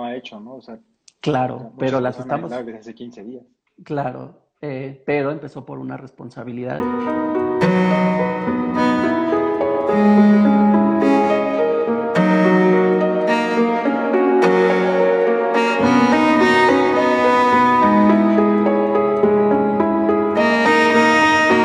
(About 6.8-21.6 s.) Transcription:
Already playing: B3
7.07 D#4
7.35 F#4
7.61 F#3 B4
7.91 D#5
8.19 B4
8.47 B3
8.75 B3 D#4
9.03 E4
9.32 G#4
9.61 C#5
9.88 G#3 G#4
10.17 G#3
10.45 C#4
10.74 E4
11.01 C#4 G#4
11.30 D#5
11.58 A#4
11.87 A#3
12.15 F#3 D#4
12.45 F#4
12.73 A#4
13.01 D#5
13.28 A#3 A#4
13.57 A#3
13.85 C#4
14.13 F#4
14.42 F#3 A#4
14.70 C#5
14.99 A#4
15.27 A#3
15.54 A#3 C#4
15.83 B3
16.12 D#4
16.40 D#4 F#4
16.68 C#4 B4
16.96 B3 D#5
17.24 B4
17.53 B3
17.81 G#3 D#4
18.09 E4
18.38 G#4
18.66 C#5
18.95 G#4
19.23 G#3
19.51 C#4
19.80 E4
20.09 G#4
20.37 A#3 D#5
20.65 D#4 A#4
20.94 A#3 D#4
21.21 D#4
21.49 A#3 F#4

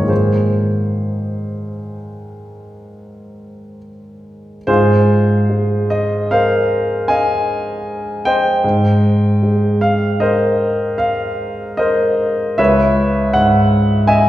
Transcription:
Already playing: F#2 G#2 D#3 E3 C#4 G#4 C#5 D#5
0.00 A#3 F4
0.07 G#4 C5
4.67 G#2 F4 G#4 C5
5.50 G#3
5.90 D#5
6.31 A#4 C5 F5
7.08 D#5 F5 G#5
8.25 C5 D#5 G5
8.64 G#2
9.43 G#3
9.81 F5
10.20 A#4 C5 D#5
10.98 F5
11.77 A#4 C5 D#5
12.58 C#2 B4 C#5 E5
13.33 G#2 F#5
14.07 D#5 E5 G#5

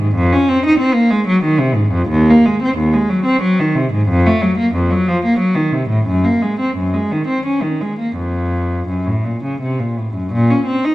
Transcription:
0.00 G#2
0.15 F2
0.33 C#4
0.49 C4
0.66 D#4
0.79 C4
0.94 A#3
1.10 G#3
1.27 F#3
1.43 D#3
1.59 C3
1.75 G#2
1.92 F2
2.09 D#2
2.30 A#3
2.46 G#3
2.62 C4
2.77 D#2
2.93 G#3
3.10 F#3
3.25 C4
3.42 F#3
3.59 D#3
3.75 C3
3.93 G#2
4.09 F2
4.26 A3
4.42 F#3
4.58 A#3
4.75 F2
4.90 F#3
5.08 F3
5.25 A#3
5.39 F#3
5.55 D#3
5.72 C3
5.89 A2
6.07 F#2
6.24 A#3
6.42 G#3
6.60 C4
6.77 F#2
6.94 G#3
7.12 D#3
7.27 C4
7.46 C#4
7.62 D#3
7.81 G#3
7.99 A#3
8.17 F2
8.88 F#2
9.07 A2
9.24 A#2
9.43 C#3
9.61 C3
9.79 A#2
9.97 A2
10.14 F#2
10.32 A#2
10.50 C#4
10.66 C4
10.85 D#4

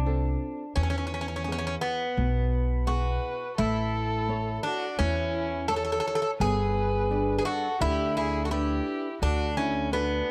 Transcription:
Already playing: C2 D4
0.06 C4 F4 A4
0.76 E2 E3 C#4
0.83 C#4
0.90 C#4
0.98 C#4
1.07 C#4
1.14 C#4
1.21 C#4
1.28 C#4
1.36 C#4
1.44 B3 C#4 E4 G#4
1.52 C#4
1.59 C#4
1.67 C#4
1.81 B3
2.17 B1 B2
2.87 B3 E4 F#4 G#4 B4
3.58 A1 A3 E4 A4
4.28 E4 A4 C#5
4.63 D4 F#4
4.99 E2 E3 C#4 E4
5.68 E4 A4 C#5
5.76 A4
5.85 A4
5.92 A4
6.00 A4
6.07 A4
6.15 A4
6.22 A4
6.40 G1 B3 G#4 B4
7.10 G3 D4 B4
7.38 G#4 B4
7.45 F#4 A4
7.80 D2 D3 E4 G4
8.17 E4 G#4
8.44 F#4 A4
8.51 D4 E4 G4 B4
9.22 D2 D3 D4 F#4
9.57 C#4 E4
9.92 B3 D4 F#4 A4

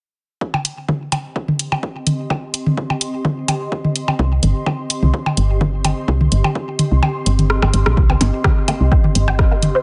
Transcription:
0.41 C4, kick
0.54 high tom, percussion blips
0.65 closed hi-hat
0.89 D#5, kick, high tom
0.93 G4
1.08 C6
1.12 closed hi-hat, high tom, percussion blips
1.36 kick
1.48 high tom
1.59 closed hi-hat
1.72 high tom, percussion blips
1.83 kick
2.07 closed hi-hat, high tom
2.30 kick, high tom, percussion blips
2.54 closed hi-hat
2.67 high tom
2.77 kick
2.90 high tom, percussion blips
3.01 closed hi-hat
3.25 kick, high tom
3.48 closed hi-hat, high tom, percussion blips
3.72 kick
3.85 high tom
3.96 closed hi-hat
4.08 high tom, percussion blips
4.19 C2, kick
4.43 G1, closed hi-hat, high tom
4.66 kick, high tom, percussion blips
4.90 closed hi-hat
5.03 C2, high tom
5.14 kick
5.26 high tom, percussion blips
5.37 G1, closed hi-hat
5.61 kick, high tom
5.85 closed hi-hat, high tom, percussion blips
6.08 C2, kick
6.21 high tom
6.32 G1, closed hi-hat
6.44 high tom, percussion blips
6.55 kick
6.79 closed hi-hat, high tom
6.92 C2
7.03 high tom, percussion blips
7.26 G1, closed hi-hat
7.39 closed hi-hat, high tom
7.50 cross-stick
7.62 G1, cross-stick, high tom, percussion blips
7.74 G1, closed hi-hat
7.86 A#1, cross-stick
7.97 C2, kick
8.10 C4, high tom, percussion blips
8.21 G1, closed hi-hat, percussion blips
8.44 G4, kick, cross-stick, high tom
8.68 A#3, closed hi-hat, high tom, percussion blips
8.81 C2
8.92 C4, kick
9.04 high tom
9.15 G1, closed hi-hat
9.28 G4, high tom, percussion blips
9.39 kick, cross-stick
9.51 A#3
9.63 closed hi-hat, high tom
9.75 C4

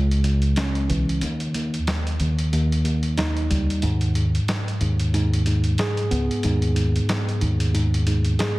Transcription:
Already playing: C#2
0.11 closed hi-hat
0.23 C#2, closed hi-hat
0.42 closed hi-hat
0.56 C#4, snare, closed hi-hat
0.75 closed hi-hat
0.89 B1 E3, closed hi-hat
1.09 closed hi-hat
1.21 D#2, closed hi-hat
1.40 closed hi-hat
1.54 D#2, closed hi-hat
1.74 closed hi-hat
1.87 snare, closed hi-hat
2.07 closed hi-hat
2.20 D#2, closed hi-hat
2.39 closed hi-hat
2.53 D#2, closed hi-hat
2.72 closed hi-hat
2.85 D#2, closed hi-hat
3.03 closed hi-hat
3.17 D#4, snare, closed hi-hat
3.37 closed hi-hat
3.50 C#2 G3, closed hi-hat
3.70 closed hi-hat
3.82 D#2 G#2, closed hi-hat
4.01 closed hi-hat
4.15 G#2, closed hi-hat
4.35 closed hi-hat
4.48 snare, closed hi-hat
4.68 closed hi-hat
4.81 D#2 G#2, closed hi-hat
4.99 closed hi-hat
5.14 G#2, closed hi-hat
5.33 closed hi-hat
5.46 G#2, closed hi-hat
5.64 closed hi-hat
5.78 G#4, snare, closed hi-hat
5.97 closed hi-hat
6.11 C#2 B3, closed hi-hat
6.31 closed hi-hat
6.43 D#2 G#2, closed hi-hat
6.62 closed hi-hat
6.75 G#2, closed hi-hat
6.96 closed hi-hat
7.09 snare, closed hi-hat
7.29 closed hi-hat
7.40 D#2 G#2, closed hi-hat
7.60 closed hi-hat
7.74 G#2, closed hi-hat
7.94 closed hi-hat
8.07 G#2, closed hi-hat
8.25 closed hi-hat
8.39 G#4, snare, closed hi-hat

